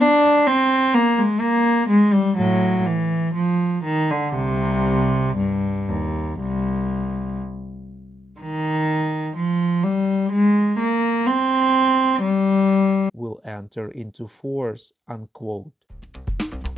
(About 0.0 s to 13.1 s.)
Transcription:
0.00 D4
0.47 C4
0.94 A#3
1.18 G#3
1.40 A#3
1.89 G#3
2.13 G3
2.37 A2 F#3
2.86 E3
3.34 F3
3.84 D#3
4.10 D3
4.35 C2 C3
5.37 G2
5.89 D#2
6.40 C2
8.40 D#3
9.36 F3
9.83 G3
10.32 G#3
10.79 A#3
11.26 C4
12.21 G3

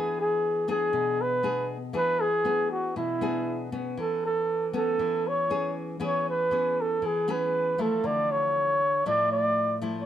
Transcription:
Already playing: E3 B3 D4 G#4
0.20 G#4
0.68 B3 D4 G#4
0.93 B2
1.21 B4
1.43 B3 D4 G#4
1.93 E3 B3 D4 G#4 B4
2.21 G#4
2.45 B3 D4 G#4
2.71 F#4
2.96 B2 E4
3.21 B3 D4 G#4
3.72 B3 C#4
3.97 E3 A4
4.26 A4
4.73 B3 C#4 A4
4.99 E3
5.28 C#5
5.50 B3 C#4 G#4
6.00 E3 B3 C#4 G#4
6.05 C#5
6.30 B4
6.51 B3 C#4 G#4
6.81 A4
7.02 E3 G#4
7.28 B3 C#4 G#4 B4
7.78 F3 A3 E4 A4
8.04 D3 D5
8.31 C#5
9.06 A2 F3 A3 E4 D5
9.32 D5
9.82 F3 A3 E4
10.01 C#5

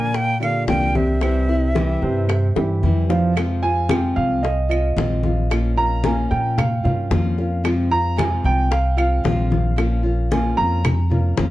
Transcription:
Already playing: A#2 D3 F3 A#3 D4 A#4 G#5
0.13 G5, muted nylon-string guitar stroke, high bongo, high conga
0.40 D3 A#3 D4 F4 G4 F5, high bongo, high conga, claves
0.67 C2 D3 F3 A#3 D4 G4 G5, high bongo, low bongo, high conga
0.94 C3 A#3 C4 D4 G4 C5 E5, high bongo, high conga
1.21 C3 E3 G3 C4 E4 C5, high bongo, claves
1.49 G3 C4 E4, high bongo, high conga
1.75 C3 E3 G3 C4 E4 G4, high bongo, high conga
2.02 G2 C3 C4 C5, high bongo, high conga
2.29 muted nylon-string guitar stroke, high bongo, high conga, claves
2.55 G2 E3 G3 C4 E4 G4, high bongo, high conga
2.83 F2 C3 E3 G3 C4 E4, high conga
3.09 F3 G3 C4 E4 F4 F5, low bongo, high conga
3.35 C3 F3 G#3 C4 F4, high bongo, high conga, claves
3.62 G#3 C4 F4 G#5, high conga
3.89 C3 F3 G#3 C4 F4 G5, high bongo, high conga, claves
4.16 C2 F5, high conga
4.43 D#5, muted nylon-string guitar stroke, high bongo, high conga
4.69 G#3 C4 F4 D#5, high conga, claves
4.97 A#1 C3 F3 G#3 C4 F4, high bongo, low bongo, high conga
5.23 G#3 C4 F4, high conga
5.50 F3 A#3 C#4 F4, high bongo, high conga, claves
5.77 A#3 C#4 F4 A#5, high conga
6.03 F3 A#3 C#4 F4 G#5, high bongo, high conga
6.31 A#2 G5, high bongo, high conga
6.58 F5, muted nylon-string guitar stroke, high bongo, high conga, low conga, claves
6.84 G2 A#3 C#4 F4 F5, high bongo, high conga, low conga
7.11 F2 F3 A#3 C#4 F4, high bongo, low bongo, high conga
7.38 A#3 C#4 F4, high bongo, high conga
7.64 C3 F3 G#3 C4 F4, high bongo, high conga, claves
7.90 G#3 C4 F4 A#5, high conga
8.16 C3 F3 G#3 C4 F4 G#5, high bongo, high conga, claves
8.44 C2 G5, high conga
8.70 F5, muted nylon-string guitar stroke, high bongo, high conga
8.97 G#3 C4 F4 F5, high conga, claves
9.24 A#1 C3 F3 G#3 C4 F4, high bongo, low bongo, high conga
9.50 G#3 C4 F4, high conga
9.76 F3 A#3 C#4 F4, high bongo, high conga, claves
10.03 A#3 C#4 F4, high conga
10.31 F3 A#3 C#4 F4 G#5, high bongo, high conga
10.57 F2 A#5, high bongo, high conga
10.84 muted nylon-string guitar stroke, high bongo, high conga, low conga, claves
11.10 A#3 C#4 F4, high bongo, high conga, low conga
11.37 F2 F3 A#3 C#4 F4, high bongo, low bongo, high conga

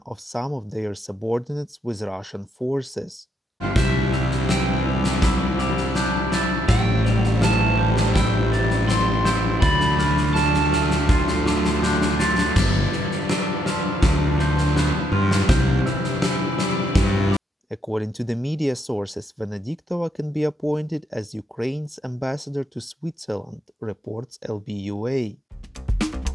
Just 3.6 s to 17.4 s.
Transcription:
Already playing: G1 F3 G3 B3 D4 F4 B4 F5 F6
3.75 C2 C3 C4 E4 D5 E5, kick, snare
4.12 G3 E6, snare
4.31 snare
4.49 E3 G5 E6, snare
4.86 G3 E6
5.04 snare
5.22 E4, kick, snare
5.59 G3 D6, snare
5.77 snare
5.95 D4 G6, snare
6.32 E4 A6, snare
6.68 A1 A2 A3 G4 C5 G5 E6, kick, snare
7.05 G3, snare
7.24 F5, snare
7.42 E3 A5 F6, snare
7.78 G3 G6
7.97 snare
8.15 E4 G5, kick, snare
8.52 G3 A6, snare
8.70 snare
8.88 C4 C6, snare
9.25 E4 G6, snare
9.61 D2 D3 D4 F4 A4 B5 A6, kick, snare
9.80 snare
9.98 A3 F6, snare
10.17 snare
10.34 D3 A5 F6, snare
10.54 snare
10.72 A3 F6, snare
10.91 snare
11.09 F4, kick, snare
11.28 snare
11.46 A3 D6, snare
11.65 snare
11.83 D4 G6, snare
12.01 snare
12.19 F4 A6, snare
12.38 snare
12.56 G1 G2 G3 D4 F4 B4 D6, kick, snare, crash
12.93 D3, snare
13.11 snare
13.29 D3 E6, snare
13.65 F3 F6, snare
14.02 D2 D3, kick, snare
14.39 F3 G6, snare
14.58 snare
14.75 B3, snare
15.12 G2 F4 F6
15.31 snare
15.48 C2 C3 C4 E4 D5 G6, kick, snare
15.86 E3 E6, snare
16.04 snare
16.22 E3 E6, snare
16.58 G3 E6, snare
16.95 G2 E3, kick, snare
17.32 G3 D6, snare

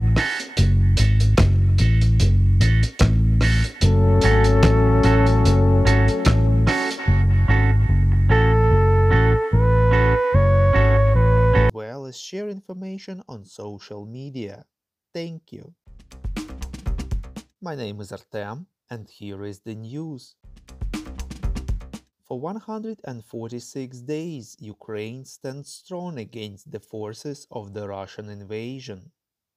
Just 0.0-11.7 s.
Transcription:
Already playing: A1 C#3 A3 F#4
0.16 C#4 F#4 A4, cross-stick, open hi-hat
0.40 closed hi-hat
0.57 F#1 C#3 A3 F#4, closed hi-hat
0.97 G#1 C#4 F#4 A4, closed hi-hat
1.20 closed hi-hat
1.37 F#1, kick, cross-stick, closed hi-hat
1.62 muted clean electric guitar stroke
1.78 A1 C#4 F#4 A4, closed hi-hat
2.01 closed hi-hat
2.20 F#1, closed hi-hat
2.60 A1 C#4 F#4 A4, closed hi-hat
2.83 closed hi-hat
2.99 A1, kick, cross-stick, closed hi-hat
3.41 C#4 F#4 A4, cross-stick, open hi-hat
3.64 closed hi-hat
3.81 F#1 F#3 A3 C#4 A4, closed hi-hat
4.21 G#1 C#4 F#4 A4, closed hi-hat
4.44 closed hi-hat
4.63 A1, kick, cross-stick, closed hi-hat
4.87 muted clean electric guitar stroke
5.03 A1 C#4 F#4 A4, closed hi-hat
5.26 closed hi-hat
5.45 F#1, closed hi-hat
5.85 G#1 C#4 F#4 A4, closed hi-hat
6.08 closed hi-hat
6.25 A1, kick, cross-stick, closed hi-hat
6.67 C#4 F#4 A4, cross-stick, open hi-hat
6.91 closed hi-hat
7.08 F#1
7.48 G#1 C#4 F#4 A4
7.89 F#1
8.12 muted clean electric guitar stroke
8.29 A1 C#4 F#4 A4
8.71 F#1
9.11 A1 C#4 F#4 A4
9.53 A1 B4
9.91 C#4 F#4 A4
10.34 F#1 C#5
10.73 G#1 C#4 F#4 A4
11.15 A1 B4
11.37 muted clean electric guitar stroke
11.53 A1 C#4 F#4 A4

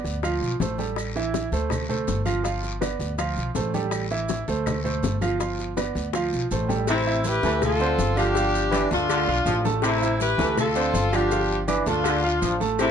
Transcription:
Already playing: B3 B4 D5
0.04 D2, high bongo, high conga, short guiro, maracas
0.23 F3 F4 F5, high bongo, high conga, long guiro, claves, maracas
0.41 B1, high bongo, high conga, maracas
0.60 A1 A3 A4 C5, high bongo, low bongo, high conga, short guiro, maracas
0.78 G3 G4 A4, high conga, short guiro, maracas
0.96 high bongo, high conga, long guiro, claves, maracas
1.15 E3 E4 E5, high bongo, high conga, maracas
1.34 high bongo, high conga, short guiro, maracas
1.52 D2 A3 A4 C5, high bongo, high conga, short guiro, maracas
1.70 high bongo, high conga, low conga, long guiro, claves, maracas
1.89 A3 A4 C5, high bongo, high conga, low conga, maracas
2.07 G1, high bongo, low bongo, high conga, short guiro, maracas
2.25 F3 F4 F5, high conga, short guiro, claves, maracas
2.44 F3 F4 F5, high bongo, high conga, long guiro, maracas
2.63 high bongo, high conga, maracas
2.81 B3 B4 D5, high bongo, high conga, short guiro, claves, maracas
2.99 D2, high bongo, high conga, short guiro, maracas
3.18 F3 F4 F5, high bongo, high conga, long guiro, claves, maracas
3.36 B1, high bongo, high conga, maracas
3.55 A1 A3 A4 C5, high bongo, low bongo, high conga, short guiro, maracas
3.74 G3 G4 A4, high conga, short guiro, maracas
3.91 high bongo, high conga, long guiro, claves, maracas
4.10 E3 E4 E5, high bongo, high conga, maracas
4.29 high bongo, high conga, short guiro, maracas
4.48 D2 A3 A4 C5, high bongo, high conga, short guiro, maracas
4.66 high bongo, high conga, low conga, long guiro, claves, maracas
4.84 A3 A4 C5, high bongo, high conga, low conga, maracas
5.03 G1, high bongo, low bongo, high conga, short guiro, maracas
5.21 F3 F4 F5, high conga, short guiro, claves, maracas
5.39 F3 F4 F5, high bongo, high conga, long guiro, maracas
5.59 high bongo, high conga, maracas
5.77 B3 B4 D5, high bongo, high conga, short guiro, claves, maracas
5.95 D2, high bongo, high conga, short guiro, maracas
6.13 F3 F4 F5, high bongo, high conga, long guiro, claves, maracas
6.33 B1, high conga, maracas
6.51 A1 A3 A4 C5, high conga, short guiro, maracas
6.69 G3 G4 A4, low bongo, high conga, short guiro, maracas
6.87 C3 C4 E4, cowbell, high conga, long guiro, claves, maracas
7.07 E4 E5 E6, high conga
7.24 G4 B4, cowbell, high conga, short guiro, maracas
7.43 D2 E3 A3 A4 A5, high conga, short guiro, maracas
7.62 F4 A4, cowbell, high conga, low conga, long guiro, claves, maracas
7.80 D3 C4 C5 C6, cowbell, high conga
7.98 G1, cowbell, high conga, short guiro, maracas
8.16 D3 F3 D4 F4 G4 F5, cowbell, short guiro, claves, maracas
8.35 F3 F4 F5, cowbell, high conga, long guiro, maracas
8.55 high conga, maracas
8.72 E3 D4 D5 D6, cowbell, high conga, short guiro, claves, maracas
8.91 D2 A3 D4 F4 A4 A5, cowbell, short guiro, maracas
9.09 D3, cowbell, high conga, long guiro, claves, maracas
9.28 B1 F4 F5 F6, high conga
9.46 A1 F3, cowbell, high conga, short guiro, maracas
9.65 A3 A4 A5, high conga, short guiro, maracas
9.82 C3 C4 E4, cowbell, high conga, long guiro, claves, maracas
10.02 E4 E5 E6, high conga, maracas
10.20 G4 B4, cowbell, high conga, short guiro, maracas
10.38 D2 E3 A3 A4 A5, high conga, short guiro, maracas
10.57 F4 A4, cowbell, high conga, low conga, long guiro, claves, maracas
10.76 D3 C4 C5 C6, cowbell, high conga, maracas
10.94 G1, cowbell, high conga, short guiro, maracas
11.12 D3 F3 D4 F4 G4 F5, cowbell, short guiro, claves, maracas
11.31 F3 F4 F5, cowbell, high conga, long guiro, maracas
11.50 high conga
11.68 E3 D4 D5 D6, cowbell, high conga, short guiro, claves, maracas
11.86 D2 A3 D4 F4 A4 A5, cowbell, high conga, short guiro, maracas
12.04 D3, cowbell, high conga, long guiro, claves, maracas
12.24 F4 F5 F6, high conga
12.42 A1 F3, cowbell, high conga, short guiro, maracas
12.60 A3 A4 A5, high conga, short guiro, maracas
12.79 C3 C4 E4, cowbell, high conga, long guiro, claves, maracas

